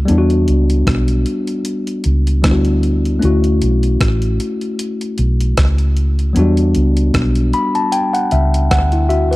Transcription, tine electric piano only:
0.05 2.38 G3 medium
0.05 2.39 B3 medium
0.09 2.40 D4 medium
0.09 0.17 E4 medium
0.18 2.45 F#4 medium
2.42 3.22 G3 medium
2.42 3.22 B3 soft
2.42 3.23 D4 soft
2.42 2.52 E4 soft
2.52 3.24 F#4 medium
3.19 6.31 A3 medium
3.19 6.32 C#4 medium
3.19 6.33 E4 medium
3.25 6.34 F#4 medium
6.33 6.42 F#3 medium
6.33 9.36 B3 medium
6.33 9.36 D4 medium
6.39 9.36 G3 medium
6.39 8.69 F#4 medium
7.54 7.74 B5 medium
7.75 7.92 A5 medium
7.92 8.13 G5 medium
8.13 8.30 F#5 medium
8.32 8.69 E5 medium
8.71 9.08 F#5 medium
8.93 9.10 E4 medium
9.09 9.30 F#4 medium
9.09 9.36 E5 medium
9.31 9.36 B4 medium

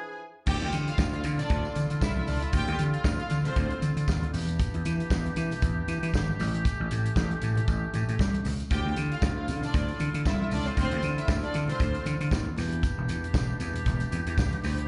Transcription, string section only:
0.00 0.17 G#4 loud
0.00 0.17 G#5 loud
0.47 0.68 G4 loud
0.47 0.68 G5 loud
0.87 0.96 F4 medium
0.87 0.96 F5 loud
1.13 1.22 F4 medium
1.13 1.22 F5 medium
1.39 1.74 D4 medium
1.39 1.74 D5 loud
2.02 2.13 E4 medium
2.02 2.13 E5 medium
2.16 2.25 E4 medium
2.16 2.25 E5 medium
2.28 2.39 D4 medium
2.28 2.39 D5 medium
2.42 2.51 E4 medium
2.42 2.51 E5 medium
2.54 2.74 G4 loud
2.54 2.74 G5 loud
2.94 3.03 F4 medium
2.94 3.03 F5 medium
3.19 3.28 F4 medium
3.19 3.28 F5 medium
3.45 3.80 C4 medium
3.45 3.80 C5 loud
8.71 8.92 G4 loud
8.71 8.91 G5 loud
9.11 9.21 F4 medium
9.11 9.20 F5 medium
9.37 9.46 F4 medium
9.37 9.46 F5 medium
9.63 9.98 D4 medium
9.63 9.98 D5 medium
10.25 10.37 E4 medium
10.25 10.37 E5 medium
10.40 10.49 E4 medium
10.40 10.49 E5 medium
10.51 10.63 D4 medium
10.51 10.63 D5 loud
10.66 10.75 C4 medium
10.66 10.75 C5 loud
10.77 10.98 C4 loud
10.77 10.98 C5 loud
11.17 11.27 E4 medium
11.17 11.27 E5 medium
11.43 11.52 D4 medium
11.43 11.52 D5 loud
11.69 12.04 C4 medium
11.69 12.04 C5 loud

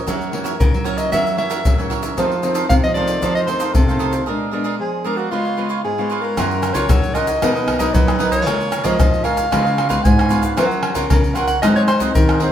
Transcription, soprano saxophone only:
0.60 0.87 A#4 medium
0.86 0.99 C#5 medium
0.98 1.12 D#5 loud
1.12 1.37 E5 loud
1.38 1.87 E5 medium
2.70 2.76 F5 medium
2.84 2.89 D#5 medium
2.94 3.32 D5 loud
3.35 3.41 D#5 medium
3.47 3.76 C5 medium
3.74 4.14 A4 medium
4.81 5.07 G#4 medium
5.05 5.18 A#4 medium
5.17 5.31 F#4 medium
5.31 5.81 F4 medium
5.84 6.23 G#4 medium
6.22 6.76 A#4 medium
6.74 7.16 C#5 medium
7.15 7.79 D#5 loud
7.79 7.96 D#5 medium
7.94 8.31 B4 medium
8.32 8.86 C#5 medium
8.85 9.26 D#5 loud
9.24 9.89 F5 loud
9.90 10.06 F5 loud
10.04 10.44 G#5 loud
11.10 11.37 A#4 medium
11.35 11.47 F#5 medium
11.47 11.61 F#5 loud
11.62 11.68 D#5 medium
11.76 11.82 C#5 medium
11.88 12.00 C5 medium
12.15 12.51 A#4 loud

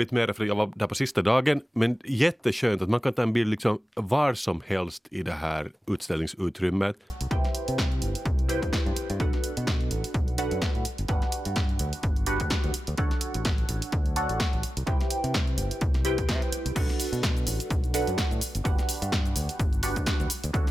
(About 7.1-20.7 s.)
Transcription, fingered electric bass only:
7.21 7.30 C2 medium
7.68 8.00 C3 medium
8.02 8.13 G1 medium
8.26 8.59 C2 medium
8.62 8.71 G2 medium
8.86 8.95 G2 medium
8.96 muted fingered electric bass stroke soft
9.10 9.19 G2 medium
9.20 9.31 B1 medium
9.57 9.89 B2 medium
9.91 10.02 A1 medium
10.14 10.48 B1 medium
10.52 10.60 F#2 medium
10.75 10.84 A2 medium
10.99 11.08 G1 medium
11.46 11.77 G2 medium
11.80 11.91 D2 medium
12.03 12.37 G1 medium
12.40 12.49 D2 medium
12.64 12.73 D2 medium
12.75 muted fingered electric bass stroke soft
12.88 12.97 D2 medium
12.98 13.09 D2 medium
13.35 13.66 A1 medium
13.69 13.80 A1 medium
13.93 14.26 D2 medium
14.29 14.38 A1 medium
14.53 14.62 A1 medium
14.77 14.86 C2 medium
14.87 14.98 C2 medium
15.24 15.55 C3 medium
15.58 15.69 G1 medium
15.81 16.30 C2 medium
16.29 16.40 C3 medium
16.52 muted fingered electric bass stroke soft
16.66 16.74 C2 medium
16.76 16.87 B1 medium
17.12 17.44 B2 medium
17.47 17.58 A1 medium
17.71 18.04 B1 medium
18.08 18.16 F#2 medium
18.31 18.40 A2 medium
18.55 18.64 G1 medium
18.65 18.76 G1 loud
19.02 19.33 G2 medium
19.36 19.47 D2 medium
19.60 19.93 G1 medium
19.97 20.05 D2 medium
20.20 20.29 D2 medium
20.44 20.53 D2 medium

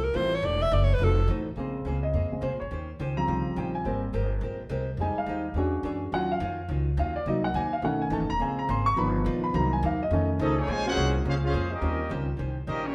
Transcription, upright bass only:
0.00 0.13 C2 medium
0.14 0.42 A1 loud
0.42 0.70 E1 loud
0.72 0.98 F#1 loud
0.99 1.27 F1 loud
1.28 1.55 A1 loud
1.56 1.84 A#1 medium
1.85 2.13 C#2 medium
2.13 2.30 F2 medium
2.31 muted upright bass stroke soft
2.42 2.52 C2 medium
2.52 2.61 A#1 medium
2.61 2.70 G#1 medium
2.71 2.98 D#2 medium
3.00 3.27 C#2 medium
3.28 3.44 C2 medium
3.47 muted upright bass stroke soft
3.56 3.84 A#1 medium
3.85 4.13 G#1 medium
4.14 4.40 G1 loud
4.41 4.69 A#1 loud
4.69 4.97 C2 loud
4.97 5.14 F2 medium
5.15 muted upright bass stroke soft
5.26 5.53 D#2 medium
5.54 5.82 E2 medium
5.83 6.11 F#2 medium
6.12 6.40 D#2 medium
6.40 6.68 F2 loud
6.69 6.97 C#2 loud
6.97 7.25 D#2 loud
7.26 7.54 C2 medium
7.54 7.82 D#2 loud
7.82 8.10 B1 medium
8.10 8.22 A1 loud
8.20 8.30 F#1 medium
8.30 8.39 D#1 medium
8.40 8.68 A#1 medium
8.69 8.96 G#1 loud
8.97 9.25 G1 loud
9.26 9.53 A#1 loud
9.54 9.82 C2 loud
9.83 10.10 D#2 loud
10.11 10.38 F2 medium
10.39 10.67 C#2 loud
10.68 10.96 A#1 medium
10.97 11.24 C2 loud
11.25 11.53 C#2 loud
11.54 11.81 F2 loud
11.82 12.09 D#2 medium
12.11 12.38 C#2 loud
12.39 12.66 C2 medium
12.67 12.95 A#1 loud

